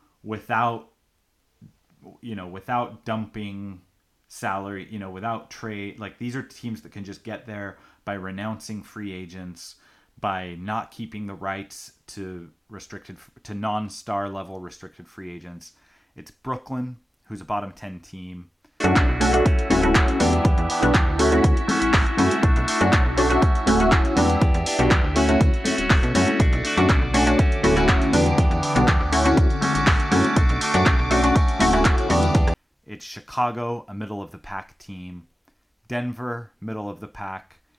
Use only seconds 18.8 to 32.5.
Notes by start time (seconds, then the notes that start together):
Already playing: E4 E5
18.83 F#2 A3 C#4 D4 F#4, closed hi-hat, tambourine
18.95 B1 A3 D4 F#4, kick, clap, closed hi-hat
19.08 B1 D4 F#4, tambourine
19.20 A3 C#4 D4 F#4, open hi-hat
19.33 A3 C#4 D4 F#4, closed hi-hat, tambourine
19.45 A3 C#4 F#4, kick, closed hi-hat, tambourine
19.59 closed hi-hat, tambourine
19.70 D1 A3 C#4 E4 F#4, open hi-hat, high conga, low conga
19.82 A3 C#4 E4 F#4, closed hi-hat, tambourine
19.95 A3 C#4 F#4, kick, clap, closed hi-hat
20.07 C#4 F#4, closed hi-hat, tambourine
20.19 E2 E3 G3 B3 D4 F#4 G4, open hi-hat, high conga, low conga
20.32 closed hi-hat, tambourine
20.44 E2 E3 B3 D4 G4, kick, closed hi-hat, tambourine
20.58 E2, closed hi-hat, tambourine
20.69 E3 B3 D4 G4, open hi-hat
20.82 B1 G3 B3 D4 F#4 G4, closed hi-hat, tambourine
20.93 E2 E3 B3 D4 G4, kick, clap, closed hi-hat, tambourine
21.06 D2 B3 D4 G4, tambourine
21.18 A3 C#4 E4 F#4, open hi-hat
21.31 A3 C#4 E4 F#4, closed hi-hat, tambourine, high conga
21.43 D2, kick, closed hi-hat, tambourine
21.57 closed hi-hat, tambourine
21.68 A3 C#4 F#4, open hi-hat, high conga, low conga
21.81 A1 C#4 F#4, closed hi-hat, tambourine
21.93 A1 A3 C#4 F#4, kick, clap, open hi-hat, tambourine
22.06 C#4 F#4, closed hi-hat, tambourine
22.17 F#2 A3 C#4 E4 F#4, open hi-hat, high conga, low conga
22.31 closed hi-hat, tambourine
22.43 B1 A3 D4 F#4, kick, closed hi-hat
22.56 B1, closed hi-hat, tambourine
22.67 A3 D4 F#4, open hi-hat
22.80 F#2 A3 C#4 D4 F#4, closed hi-hat, tambourine
22.92 B1 A3 D4 F#4, kick, clap, closed hi-hat
23.05 B1 D4 F#4, tambourine
23.16 A3 C#4 D4 F#4, open hi-hat
23.29 A3 C#4 D4 F#4, closed hi-hat, tambourine
23.41 A3 C#4 F#4, kick, closed hi-hat
23.55 closed hi-hat, tambourine
23.66 D1 A3 C#4 E4 F#4, open hi-hat, high conga, low conga
23.79 A3 C#4 E4 F#4, closed hi-hat, tambourine
23.91 A3 C#4, kick, clap, closed hi-hat
24.04 C#4 F#4, closed hi-hat, tambourine
24.16 E2 G3 B3 D4 F#4 G4, open hi-hat, high conga, low conga
24.29 closed hi-hat, tambourine
24.41 E2 B3 D4 G4, kick, closed hi-hat, tambourine
24.54 E2, closed hi-hat, tambourine
24.65 B3 D4 G4, open hi-hat
24.78 B1 G3 B3 D4 F#4 G4, closed hi-hat, tambourine
24.90 E2 B3 D4 G4, kick, clap, closed hi-hat
25.03 D2 D4 G4, tambourine
25.15 A3 C#4 E4 F#4, open hi-hat
25.28 A3 C#4 E4 F#4, closed hi-hat, tambourine, high conga
25.40 D2, kick, closed hi-hat, tambourine
25.53 closed hi-hat, tambourine
25.64 A3 C#4 F#4, open hi-hat, high conga, low conga
25.77 D1 C#4 F#4, closed hi-hat, tambourine
25.89 D1 A3 F#4, kick, clap, open hi-hat, tambourine
26.03 B2, closed hi-hat, tambourine
26.14 F#2 A3 C#4 E4 F#4, open hi-hat, high conga, low conga
26.28 closed hi-hat, tambourine
26.39 B1 D3 A3 D4 F#4 D6, kick, closed hi-hat, tambourine
26.53 B1, closed hi-hat, tambourine
26.64 A3 D4 F#4, open hi-hat
26.77 F#2 A3 C#4 D4 F#4, closed hi-hat, tambourine
26.89 B1 A3 D4 F#4, kick, clap, closed hi-hat
27.01 B1 D4 F#4, tambourine
27.13 A3 C#4 D4 F#4, open hi-hat
27.26 A3 C#4 D4 F#4, closed hi-hat, tambourine
27.38 A3 C#4 F#4, kick, closed hi-hat, tambourine
27.52 closed hi-hat, tambourine
27.63 D1 A3 C#4 E4 F#4, open hi-hat, high conga, low conga
27.76 A3 C#4 E4 F#4, closed hi-hat, tambourine
27.88 A3 C#4 F#4, kick, clap, closed hi-hat, tambourine
28.02 closed hi-hat, tambourine
28.12 E2 E3 G3 B3 D4 F#4 G4, open hi-hat, high conga, low conga
28.26 closed hi-hat, tambourine
28.38 E2 E3 B3 D4 G4, kick, closed hi-hat, tambourine
28.51 E2, closed hi-hat, tambourine
28.62 E3 B3 D4 G4, open hi-hat
28.75 B1 G3 B3 D4 F#4 G4, closed hi-hat, tambourine
28.87 E2 E3 B3 D4 G4, kick, clap, closed hi-hat, tambourine
29.00 D2 B3 D4 G4, tambourine
29.12 A3 C#4 E4 F#4, open hi-hat
29.25 A3 C#4 E4 F#4, closed hi-hat, tambourine, high conga
29.37 D2, kick, closed hi-hat
29.49 closed hi-hat, tambourine
29.61 A3 C#4 F#4, open hi-hat, high conga, low conga
29.74 A1 C#4 F#4, closed hi-hat, tambourine
29.86 A1 A3 C#4 F#4, kick, clap, open hi-hat, tambourine
30.00 closed hi-hat, tambourine
30.11 F#2 A3 C#4 E4 F#4, open hi-hat, high conga, low conga
30.24 closed hi-hat, tambourine
30.36 B1 A3 D4 F#4, kick, closed hi-hat, tambourine
30.49 B1, closed hi-hat, tambourine
30.61 A3 D4 F#4, open hi-hat
30.73 F#2 A3 C#4 D4 F#4, closed hi-hat, tambourine
30.86 B1 A3 D4 F#4, kick, clap, closed hi-hat
30.98 B1 D4 F#4, tambourine
31.10 A3 C#4 D4 F#4, open hi-hat
31.23 A3 C#4 D4 F#4, closed hi-hat, tambourine
31.35 A3 C#4 F#4, kick, closed hi-hat, tambourine
31.48 closed hi-hat, tambourine
31.59 D1 A3 C#4 E4 F#4, open hi-hat, high conga, low conga
31.72 A3 C#4 E4 F#4, closed hi-hat, tambourine
31.84 A3 C#4 F#4, kick, clap, closed hi-hat
31.97 C#4 F#4, closed hi-hat, tambourine
32.09 E2 E3 G3 B3 D4 F#4 G4, open hi-hat, high conga, low conga
32.22 closed hi-hat, tambourine
32.34 E2 E3 B3 D4 G4, kick, closed hi-hat, tambourine
32.47 E2, cross-stick, closed hi-hat, tambourine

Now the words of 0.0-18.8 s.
without you know without dumping salary, you know, without trade. Like these are teams that can just get there by renouncing free agents, by not keeping the rights to restricted to non-star level restricted free agents. It's Brooklyn, who's a bottom 10 team.